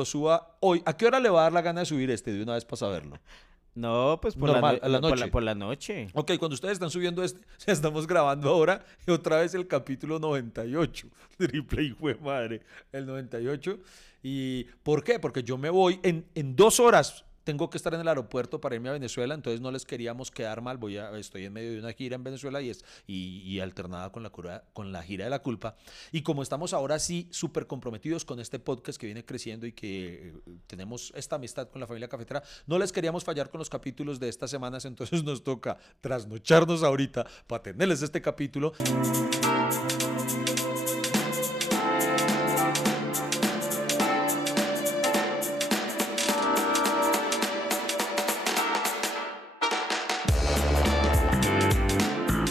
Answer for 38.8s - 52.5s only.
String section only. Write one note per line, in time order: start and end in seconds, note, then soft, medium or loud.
38.80 41.10 C3 medium
38.80 41.10 A#3 medium
38.80 41.10 E4 medium
38.86 43.39 C5 medium
41.15 45.68 D2 medium
41.15 45.68 D3 medium
41.15 45.68 F3 medium
43.43 45.69 D5 medium
45.72 49.11 C3 medium
45.72 49.11 A#3 medium
45.72 49.11 E4 medium
45.72 49.11 D5 medium
50.28 52.51 D3 medium
50.28 52.51 F3 medium
50.28 52.51 A3 medium
50.28 52.51 C4 medium